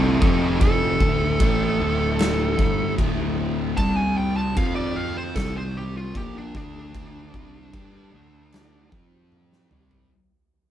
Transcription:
Already playing: C2 C3 D3 G3 A3 C4 E4 A4
0.21 F1 F2 C3 F3 C4 G4 A4, kick
0.61 A4, kick, crash
1.00 D1 D2 A2 D3 A3 E4, kick
1.40 A1 A2 E3 A3, kick, crash
1.79 D1 D2 A2 D3
2.19 snare, crash
2.58 G1 G2 D3 G3, kick
2.98 D1 D2 A2 D3, kick, crash
3.77 C2 C3 G3 C4 A5, kick, crash
3.96 G#5
4.18 G5
4.37 A5
4.56 F2 F3 C4 F4 F5, kick, crash
4.76 D5
4.96 F5
5.17 C5
5.35 C2 C3 G3 C4 A4, kick, snare, crash
5.57 C5
5.77 G4
5.97 F4
6.15 A#1 A#2 F3 A#3 G4, kick, crash
6.38 D4
6.54 D2 D3 A3 D4, kick
6.95 kick, crash
7.34 C2 C3 G3 C4, kick
7.73 G2 G3 D4 G4, kick, crash
8.13 D2 D3 A3 D4
8.52 snare, crash
8.92 F2 F3 C4 F4, kick
9.32 high tom
9.53 snare
9.71 C2 C3 G3 C4, mid tom
9.91 floor tom

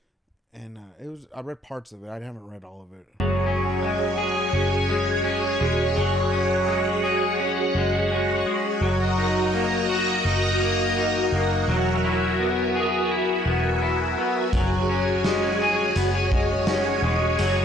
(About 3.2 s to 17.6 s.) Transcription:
Already playing: F#1 F#3 F#4 G#4 C#5 G#5
3.46 C#4
3.82 G#3
4.18 G#4
4.53 F#1 C#4
4.89 G#3
5.24 C#4
5.60 E1 G#3
5.96 F#1 F#3 F#5
6.32 C#4
6.68 G#3
7.04 G#4
7.40 C#4
7.75 F#1 G#3
8.12 C#4
8.46 G#3
8.81 F#1 F#3 A#4 D#5 A#5
9.18 D#4
9.54 A#3
9.89 F#4
10.25 F#1 D#4
10.61 A#3
10.97 D#4
11.33 F#1 A#3
11.68 E1 F#3 E5 G#5
12.04 E4
12.40 B3
12.76 G#4
13.11 E4
13.46 E1 B3
13.82 E4
14.18 B3
14.53 F#1 F#3 G#4 C#5, kick, closed hi-hat
14.89 C#4
15.24 G#3, snare, closed hi-hat
15.62 G#4
15.96 F#1 B3, closed hi-hat
16.15 C#4
16.32 G#3, kick
16.67 C#4, snare, closed hi-hat
17.02 E1 G#3
17.39 F#1 F#3, closed hi-hat

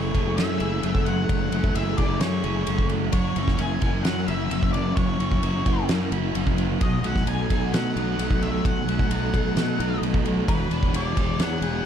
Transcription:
Already playing: F#1 E3 F#3 A3 E4 G#4 C#5
0.14 F#1 E4 G#4, kick, ride
0.36 F#2 F#3 A3 C#4 E5, snare, ride
0.60 F#1 E4 G#4, ride
0.83 F#1 F#3 A3, ride
0.95 kick
1.05 E3 F#3 A3 F#5, ride
1.29 F#1 E3 F#3, kick, ride
1.52 F#1 E3 A3, ride
1.64 kick
1.75 F#1 A3 E4 G#4 E5, ride
1.97 F#1 E4 G#4 D5, kick, ride
2.21 F#2 F#3 A3 C#4 C#5, snare, ride
2.44 F#1 E4 G#4, ride
2.67 F#1 F#3 A3, ride
2.78 kick
2.89 E3 F#3 A3, ride
3.12 F#1 E3 F#3 C#5, kick, ride
3.36 F#1 E3 C#4, ride
3.48 kick, snare
3.57 F#1 A#3 E4 A#4 G#5, ride
3.82 F#1 E4 F#4 A#4, kick, ride
4.03 F#2 F#3 C#4 F#5, snare, ride
4.27 F#1 E4 F#4 E5, ride
4.51 F#1 F#3 A#3 C#4, ride
4.63 kick
4.73 E3 F#3 C#4 D5, ride
4.96 F#1 E3 F#3 C#5, kick, ride
5.20 F#1 E3 C#4, ride
5.32 kick
5.42 F#1 A#3 E4 A#4, ride
5.66 F#1 E4 F#4 A#4, kick, ride
5.89 F#2 F#3 C#4, snare, ride
6.12 F#1 E4 F#4, ride
6.35 F#1 F#3 A#3 C#4, ride
6.47 kick
6.58 E3 F#3 C#4, ride
6.81 B1 B2 F#3 D#5, kick, ride
7.03 B1 F#3 A3 F#5, ride
7.16 kick, snare
7.27 B1 A3 D#4 A4 G#5, ride
7.50 B1 D#4 F#4 A4, kick, ride
7.73 B2 F#3 A3 D#4 F#5, snare, ride
7.96 B1 D#4 F#4, ride
8.19 B1 F#3 A3, ride
8.30 kick
8.42 F#3 A3 E5, ride
8.65 B1 B2 F#3 F#5, kick, ride
8.88 B1 F#3 A3, ride
8.99 kick
9.10 B1 A3 D#4 A4, ride
9.34 B1 D#4 F#4 A4, kick, ride
9.56 B2 F#3 A3 D#4, snare, ride
9.80 B1 D#4 F#4, ride
10.02 B1 F#3 A3, ride
10.14 kick
10.25 F#3 A3, ride
10.48 E1 E3 F#3 B4, kick, ride
10.71 E1 F#3 D4, ride
10.83 kick
10.94 E1 G#4 C#5 D5, ride
11.17 E1 G#4 C#5, kick, ride
11.39 E2 B3 D4 F#5, snare, ride
11.62 E1 G#4, ride

